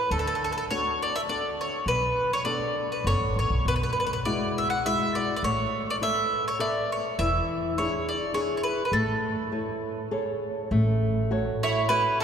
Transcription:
Already playing: B4
0.11 D2 D3 A4
0.19 A4
0.27 A4
0.35 A4
0.44 A4
0.52 A4
0.58 A4
0.71 D4 F#4 A4 C#5
1.02 D5
1.16 E5
1.29 D4 F#4 A4 D5
1.61 C#5
1.86 B1 B2 B4
2.33 C#5
2.45 B3 D4 A4 D5
2.92 B4
3.04 F#1 B3 D4 A4 C#5
3.21 G#1
3.36 A1 C#5
3.50 B1
3.65 B1 B2 B4
3.76 B4
3.83 B4
3.93 B4
4.00 B4
4.07 B4
4.13 B4
4.25 G#3 E4 F#4 D5
4.58 E5
4.70 F#5
4.85 G#3 E4 F#4 E5
5.15 D5
5.36 D5
5.43 A1 A3 C#5
5.90 D5
6.01 A4 B4 C#5 E5
6.48 C#5
6.59 A4 B4 D5 E5
6.92 C#5
7.19 E1 E3 E5
7.78 D4 E4 G#4 C#5
8.09 D5
8.34 D4 E4 G#4 C#5
8.57 C#5
8.63 B4
8.85 B4
8.92 A1 A3 A4
9.52 E4 A4 C#5
10.11 G#4 A4 C#5
10.71 A1 A3
11.31 F#4 A4 C#5
11.63 E4 C#5
11.89 E4 F#4 A4 B4 C#5
12.20 A4

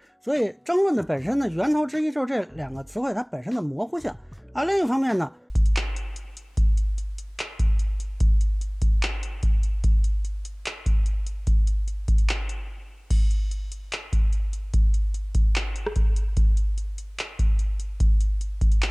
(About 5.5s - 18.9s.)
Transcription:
5.55 kick, closed hi-hat
5.66 closed hi-hat
5.76 clap, closed hi-hat
5.96 closed hi-hat
6.16 closed hi-hat
6.37 closed hi-hat
6.57 kick, closed hi-hat
6.77 closed hi-hat
6.98 closed hi-hat
7.18 closed hi-hat
7.39 clap, closed hi-hat
7.59 kick, closed hi-hat
7.79 closed hi-hat
8.00 closed hi-hat
8.20 kick, closed hi-hat
8.41 closed hi-hat
8.61 closed hi-hat
8.82 kick, closed hi-hat
9.02 clap, closed hi-hat
9.23 closed hi-hat
9.43 kick, closed hi-hat
9.63 closed hi-hat
9.84 kick, closed hi-hat
10.04 closed hi-hat
10.25 closed hi-hat
10.45 closed hi-hat
10.65 clap, closed hi-hat
10.86 kick, closed hi-hat
11.06 closed hi-hat
11.26 closed hi-hat
11.47 kick, closed hi-hat
11.67 closed hi-hat
11.88 closed hi-hat
12.08 kick, closed hi-hat
12.18 closed hi-hat
12.29 clap, closed hi-hat
12.49 closed hi-hat
13.10 kick, closed hi-hat, crash
13.31 closed hi-hat
13.51 closed hi-hat
13.72 closed hi-hat
13.92 clap, closed hi-hat
14.13 kick, closed hi-hat
14.33 closed hi-hat
14.53 closed hi-hat
14.74 kick, closed hi-hat
14.94 closed hi-hat
15.14 closed hi-hat
15.35 kick, closed hi-hat
15.55 clap, closed hi-hat
15.76 closed hi-hat
15.86 cross-stick
15.96 kick, closed hi-hat
16.16 closed hi-hat
16.37 kick, closed hi-hat
16.57 closed hi-hat
16.78 closed hi-hat
16.98 closed hi-hat
17.19 clap, closed hi-hat
17.39 kick, closed hi-hat
17.59 closed hi-hat
17.80 closed hi-hat
18.00 kick, closed hi-hat
18.21 closed hi-hat
18.41 closed hi-hat
18.61 kick, closed hi-hat
18.72 closed hi-hat
18.82 clap, closed hi-hat

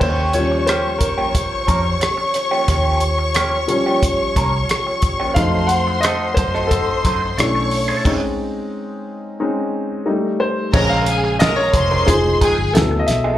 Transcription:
0.00 D#2 F3 A#3 C#4 G4 C5 C#5 C#6, kick, crash
0.33 F3 G3 C#4 C#5, closed hi-hat
0.52 muted clean electric guitar stroke
0.59 C#5
0.67 F3 A#3 C#4 G4 C5, cross-stick, closed hi-hat
0.98 F2 A#4, muted clean electric guitar stroke, kick, closed hi-hat
1.18 F3 A#3 C#4 G4
1.34 muted clean electric guitar stroke, kick, closed hi-hat
1.67 F2 F3 A#3 C#4 A#4, kick, closed hi-hat
1.84 muted clean electric guitar stroke
2.01 muted clean electric guitar stroke, cross-stick, closed hi-hat
2.17 muted clean electric guitar stroke
2.34 cross-stick, closed hi-hat
2.51 F3 A#3 C#4 G4
2.68 D#2 F3 A#3 C#4 G4, kick, closed hi-hat
3.00 closed hi-hat
3.18 muted clean electric guitar stroke
3.34 F3 A#3 C#4 G4, cross-stick, closed hi-hat
3.68 A#1 F3 G3 C#4, muted clean electric guitar stroke, closed hi-hat
3.86 F3 A#3 C#4 G4
4.03 muted clean electric guitar stroke, kick, closed hi-hat
4.36 C2 F3 A#3 C#4 A#4, kick, closed hi-hat
4.53 muted clean electric guitar stroke
4.69 muted clean electric guitar stroke, cross-stick, closed hi-hat
4.87 muted clean electric guitar stroke
5.02 kick, closed hi-hat
5.20 F3 A#3 C#4 G4
5.34 F2 F#3 A3 C4 D#4 A4 C5 F5 C6, kick, closed hi-hat
5.67 F#5, closed hi-hat
5.87 muted clean electric guitar stroke
6.01 F#3 C4 D#5, closed hi-hat
6.05 D#4 A4, cross-stick
6.34 F#2 C5 C6, muted clean electric guitar stroke, kick, closed hi-hat
6.54 F#3 C4 D#4 A4, cross-stick
6.67 A4, kick
6.71 muted clean electric guitar stroke, closed hi-hat
7.05 F#2 F#3 C4 D#4 C5, kick, closed hi-hat
7.22 muted clean electric guitar stroke
7.37 B1 A3 C#4 D4 E4 C#5 C#6, muted clean electric guitar stroke, cross-stick, closed hi-hat
7.55 muted clean electric guitar stroke
7.71 open hi-hat
7.88 D4 E4 A4 C#5
8.04 G#3 C4 C#4 D#4, kick, crash
9.40 G#3 C4 C#4 D#4
10.06 G3 A3 D#4
10.40 C5
10.73 A#1 C#3 G#3 C#4 F4 A#4 C5 C#5 A#5, kick, crash
10.89 F5
11.06 G#4 G#5, closed hi-hat
11.24 muted clean electric guitar stroke
11.39 G#3 C#4 F4 A#4 D#5 A#5, snare, closed hi-hat
11.56 C#5
11.73 F1 C5 C6, muted clean electric guitar stroke, kick, closed hi-hat
11.91 G#3 C#4 F4 A#4
12.06 F1 F3 G#3 D#4 G#4, muted clean electric guitar stroke, kick, closed hi-hat
12.41 D#3 G#3 C4 G#4 G#5, muted fingered electric bass stroke, kick, closed hi-hat
12.57 G1, muted clean electric guitar stroke
12.73 D2 F#3 B3 E4 A4, muted clean electric guitar stroke, snare, closed hi-hat
12.91 muted clean electric guitar stroke
12.99 D#5
13.06 B1 E5, snare, closed hi-hat
13.24 F#3 B3 E4 A4

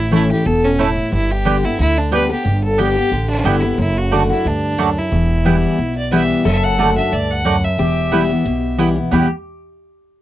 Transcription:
Already playing: A1 A2 E4
0.11 E3 A3 C#4 E4 C#5 A5
0.30 C#4 E4 G4
0.45 E1 B2 A4
0.65 C#4
0.79 A2 A3 E4 C#5 A5
1.12 G1 G2 E4
1.31 G4
1.45 D3 G3 B3 G4 D5 G5
1.63 B3 E4 G4
1.79 D2 D3 E4
1.98 D4
2.11 D3 G3 B3 G4 B4 D5 G5
2.29 B3 G4
2.45 G1 G2
2.64 A4
2.78 D3 G3 B3 G4 D5 G5
2.97 B3 G4
3.12 A1 D3
3.30 D4
3.44 G1 D3 G3 B3 E4 G4 D5 G5
3.62 B3 G4
3.78 F#1 F#2 E4
3.98 F#4
4.11 D3 A3 D4 F#4 D5 A5
4.29 D4 E4 F#4
4.45 D2 G2 D4
4.78 F#2 A3 F#4 D5 A5
4.98 E4
5.12 E1 E2
5.45 E3 G3 B3 E4 B4 G5
5.78 B1 B2
5.98 D5
6.12 E3 G3 B3 E4 B4 E5 G5
6.45 F#1 F#2 A4 E5
6.64 F#5
6.78 D3 A3 D4 F#4 D5 A5
6.96 D4 F#4 E5
7.12 D2 G2 D5
7.31 F#5
7.45 F#2 A3 F#4 D5 A5
7.64 E5
7.78 E1 E2 G4
8.11 E3 G3 B3 E4 B4 G5
8.29 B3 E4
8.45 B1 B2
8.78 E3 G3 B3 E4 B4 G5
8.96 B3 E4
9.11 E2 B2 E3 G3 B3 E4 G4 B4 G5

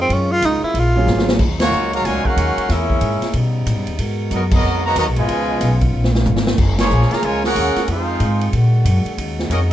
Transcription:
Already playing: C#3 D#3 G#3 F4
0.01 C4
0.09 F#2 C#4, kick, ride
0.32 F4
0.42 C#2 D#4, kick, hi-hat pedal, ride
0.63 E4, muted upright bass stroke
0.74 A#1, kick, ride
0.79 F4
0.96 F#3 A#3 C#4 F4 G#4
1.07 G#1, snare, hi-hat pedal
1.18 snare
1.28 snare
1.39 D#2 C#3 F#3 G#3 D#4, kick, crash
1.60 F#3 A#3 C#4 F4 F#4 C#5, snare, ride
1.72 C#2, hi-hat pedal
1.93 C#3 F#3 A#3 F#4 C#5 F5 A#5, ride
2.04 C#2 A#2 C#3 G#3 F#4 C#5 F5 G#5, kick, snare, ride
2.25 A#3 C#4 F#4 A#4 F5 F#5, muted upright bass stroke, kick
2.36 D#2, kick, hi-hat pedal, ride
2.57 muted upright bass stroke, ride
2.69 E2 G#3 A#3 C#4 E4 G#4 A#4 E5, kick, snare, ride
2.90 kick
3.01 G#2, kick, hi-hat pedal, ride
3.22 muted upright bass stroke, snare, ride
3.33 B2 G3 B3 D#4, kick, ride
3.66 A2, kick, hi-hat pedal, ride
3.76 G2
3.87 D#2, ride
3.99 G#2 B2 G#3 F#4 A#4, kick, ride
4.31 F#2 F#3 B3 D#4 F#4 A#4 D#5, kick, hi-hat pedal, ride
4.51 F#3 B3 D#4 F#4 A#4 D#5, kick, crash
4.63 F2
4.84 D#3 F#3 A#3 F#4 B4 D#5 A#5
4.96 D#2 D#3 F#3 A#3 F#4 B4 D#5 A#5, kick, hi-hat pedal, ride
5.07 B1
5.16 G#1 B2 F3 G#3 F4 B4 D#5 G#5, ride
5.28 C#2 D#3 B3 C#4 F4, kick, ride
5.61 B1, kick, snare, hi-hat pedal, ride
5.81 kick, ride
5.93 A#1
6.04 snare
6.15 snare
6.25 G#1, hi-hat pedal, mid tom
6.36 snare
6.47 snare
6.58 F#1 C#3 G#3 A#3 G#4, kick, crash
6.78 F3 A#3 C#4 F4 G#4 C#5, snare, ride
6.90 A#1, hi-hat pedal
7.02 snare
7.10 C#3 F3 A#3 G#4 C#5 F5 A#5, muted upright bass stroke, snare, ride
7.23 C#2 C#3 F3 G#3 F4 A#4 C#5 G#5, kick, ride
7.43 A#3 C#4 F#4 G#4 A#4 F#5, snare
7.55 D#2, kick, hi-hat pedal, ride
7.76 muted upright bass stroke, snare, ride
7.88 F2 D#3 G#3 C4 D#4 F4 G#4 C5 F5, kick, ride
8.20 G#2, kick, hi-hat pedal, ride
8.41 ride
8.53 A#2 D3 A#3 F#4, kick, ride
8.85 F#2, kick, hi-hat pedal, ride
9.05 muted upright bass stroke, ride
9.17 D#2 C#3 D#4 F#4, kick, ride
9.39 snare
9.50 F2 F#3 A#3 C#4 D#4 F#4 A#4 D#5, kick, hi-hat pedal, ride

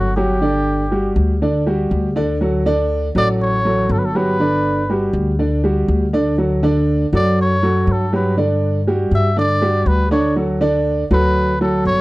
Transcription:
Already playing: G1 F#4
0.16 F#3 F#4 G4
0.41 D3 D4 D5
0.91 G3 F#4 G4
1.16 D2
1.42 D3 D4 D5
1.66 G3 F#4 G4
1.91 D2
2.16 D3 D4 D5
2.41 F#3 F#4 A4
2.66 D3 D4 D5
3.15 A1 F#3 F#4 A4 D5
3.42 C#5
3.65 F#3 F#4 A4
3.89 G1 A4
3.98 B4
4.05 A4
4.15 F#3 F#4 G4 B4
4.40 D3 D4 D5
4.89 G3 F#4 G4
5.13 D2
5.39 D3 D4 D5
5.64 G3 F#4 G4
5.88 D2
6.13 D3 D4 D5
6.38 F#3 F#4 A4
6.63 D3 D4 D5
7.13 F#2 F#3 F#4 A4 D5
7.41 C#5
7.63 F#3 F#4 A4
7.87 G2
7.92 A4
8.13 F#3 F#4 G4 B4
8.37 D3 D4 D5
8.87 G3 F#4 G4
9.11 G2 E5
9.37 D3 D4 D5
9.62 G3 F#4 G4
9.86 D2 B4
10.11 D3 D4 C#5 D5
10.36 F#3 F#4 A4
10.61 D3 D4 D5
11.11 D2 F#3 F#4 A4 B4
11.61 F#3 F#4 A4
11.85 G1 C#5

